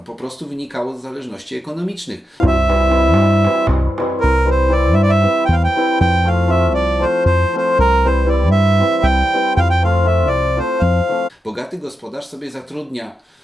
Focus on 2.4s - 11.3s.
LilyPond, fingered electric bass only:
\new Staff \with { instrumentName = "Fingered electric bass" } { \clef bass \time 7/8 \key c \mixolydian \tempo 4 = 118 c,4. g,4 c,8 r8 | c,4. g,4 e,8 r8 | f,4. c,4 f,8 r8 | c,4. g,4 c,8 r8 |
f,4. c,4 f,8 r8 | }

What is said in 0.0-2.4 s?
No po prostu wynikało z zależności ekonomicznych.